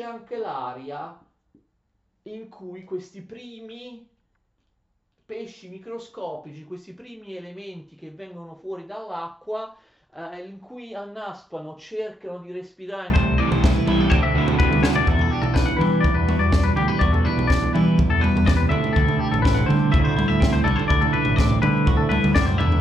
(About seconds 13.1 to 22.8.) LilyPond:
<<
  \new Staff \with { instrumentName = "Clean electric guitar" } { \time 4/4 \key e \minor \tempo 4 = 124 c''8 d''16 c''8 b'16 a'8 c''16 e''8 c''16 b'8 c''16 d''16 | a'8 g'16 a'16 b'16 fis''16 b'8 d''16 b'8 d''8 b'16 g'16 b'16 | d''16 a'16 b'8 d''8 b'8 r16 a'16 b'8 d''16 b'16 e''8 | a'8 g'16 a'16 b'16 fis''16 c''8 e''16 c''8 e''8 c''16 a'16 c''16 |
d''16 a'16 b'8 d''8 b'8 r16 a'16 b'8 d''16 c''16 e''8 | }
  \new Staff \with { instrumentName = "Clean electric guitar" } { \time 4/4 \key e \minor << { a4. e'16 g'16 c'8 e'4. | e'16 fis'16 d'4 g4 fis'8 d'8 g8 | fis'8 d'4 g2 <a c' e'>8 | e'4 c'4 e'16 fis'16 e'8 c'8 e'8 |
e'4 c'4 fis'8 e'8 c'8 e'8 | } \\ { <c d>4 e4 d4 c8 d8 | e,4. e4 b,4. | e,4. e4 b,8 c8 d8~ | d4 a4 a,4. d8~ |
d4 a4 a,4. d8 | } >> }
  \new Staff \with { instrumentName = "Overdriven electric guitar" } { \time 4/4 \key e \minor <e g c' e'>8 <e g c' e'>8 r8 <e g c' e'>8 r8 <d a c' fis'>8 r8 <d a c' fis'>8 | r1 | r1 | r1 |
r1 | }
  \new Staff \with { instrumentName = "Picked electric bass" } { \clef bass \time 4/4 \key e \minor c,8. c,8. b,,8 d,16 r16 d,8 r16 d,8. | e,8 r16 b,,8. e8 e,8. e,8. d,16 r16 | e,8 r16 b,,8. e8 e,8. e,8. d,16 r16 | d,8 r16 a,,8. d8 d,8. d,8. c,16 r16 |
d,8 r16 a,,8. d8 d,8. d,16 fis,8 e,8 | }
  \new DrumStaff \with { instrumentName = "Drums" } \drummode { \time 4/4 <bd tomfh>8. tomfh16 <bd sn toml>16 tomfh16 toml8 <bd tomfh>8. tomfh16 <bd tommh>16 toml16 sn16 tomfh16 | <bd tomfh>16 tomfh8 tomfh16 <bd sn>16 tomfh16 <tomfh toml>8 <bd tomfh>8 toml8 <bd sn tomfh toml>8 tomfh16 tomfh16 | <bd tomfh>16 tomfh16 tomfh16 tomfh16 <bd sn>16 tomfh16 <tomfh toml>8 <bd tomfh>8 toml16 toml16 <bd sn tomfh toml>8 tomfh16 tomfh16 | <bd tomfh>16 tomfh8 tomfh16 <bd sn>16 tomfh16 <tomfh toml>8 <bd tomfh>8 toml8 <bd sn tomfh toml>8 tomfh16 tomfh16 |
<bd tomfh>16 tomfh16 tomfh16 tomfh16 <bd sn>16 tomfh16 <tomfh toml>8 <bd tomfh>8 toml16 toml16 <bd sn tomfh toml>8 tomfh16 tomfh16 | }
>>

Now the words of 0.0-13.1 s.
anche l'aria in cui questi primi pesci microscopici, questi primi elementi che vengono fuori dall'acqua, eh, in cui annaspano, cercano di respirare